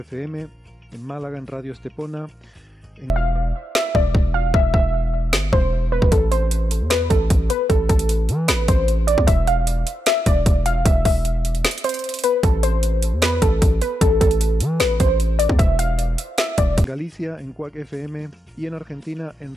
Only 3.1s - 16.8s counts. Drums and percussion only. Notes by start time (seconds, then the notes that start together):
3.75 snare
3.95 kick
4.15 kick
4.54 kick
4.74 kick
5.33 snare
5.53 kick
6.02 kick
6.12 kick, closed hi-hat
6.32 closed hi-hat
6.51 closed hi-hat
6.71 closed hi-hat
6.90 snare, closed hi-hat
7.10 kick, closed hi-hat
7.30 kick, closed hi-hat
7.50 closed hi-hat
7.70 kick, closed hi-hat
7.89 kick, closed hi-hat
7.99 closed hi-hat
8.09 closed hi-hat
8.29 closed hi-hat
8.48 snare, closed hi-hat
8.68 kick, closed hi-hat
8.88 closed hi-hat
9.08 closed hi-hat
9.18 kick
9.28 kick, closed hi-hat
9.47 closed hi-hat
9.67 closed hi-hat
9.87 closed hi-hat
10.06 snare, closed hi-hat
10.26 kick, closed hi-hat
10.46 kick, closed hi-hat
10.66 closed hi-hat
10.86 kick, closed hi-hat
11.05 kick, open hi-hat
11.25 closed hi-hat
11.45 closed hi-hat
11.55 closed hi-hat
11.65 snare, closed hi-hat
11.71 closed hi-hat
11.78 closed hi-hat
11.84 closed hi-hat
11.89 closed hi-hat
11.94 closed hi-hat
11.99 closed hi-hat
12.04 closed hi-hat
12.09 closed hi-hat
12.14 closed hi-hat
12.19 closed hi-hat
12.24 closed hi-hat
12.43 kick, closed hi-hat
12.63 closed hi-hat
12.83 closed hi-hat
13.03 closed hi-hat
13.22 snare, closed hi-hat
13.42 kick, closed hi-hat
13.62 kick, closed hi-hat
13.82 closed hi-hat
14.01 kick, closed hi-hat
14.21 kick, closed hi-hat
14.31 closed hi-hat
14.41 closed hi-hat
14.60 closed hi-hat
14.80 snare, closed hi-hat
15.00 kick, closed hi-hat
15.20 closed hi-hat
15.39 closed hi-hat
15.49 kick
15.59 kick, closed hi-hat
15.79 closed hi-hat
15.99 closed hi-hat
16.18 closed hi-hat
16.38 snare, closed hi-hat
16.58 kick, closed hi-hat
16.78 kick, closed hi-hat